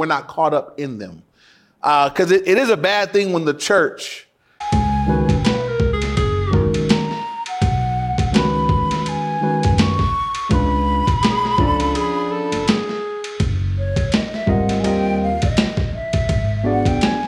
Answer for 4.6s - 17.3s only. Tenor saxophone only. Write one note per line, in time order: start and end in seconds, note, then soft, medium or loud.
5.44 5.70 B4 medium
5.68 5.93 A#4 loud
5.93 6.15 G#4 medium
6.17 6.70 G#4 medium
11.23 11.60 G#4 medium
11.59 11.97 A4 loud
11.95 12.33 G#4 loud
12.31 12.70 A4 medium
12.68 13.40 G#4 medium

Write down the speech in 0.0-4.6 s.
we're not caught up in them. Because uh, it, it is a bad thing when the church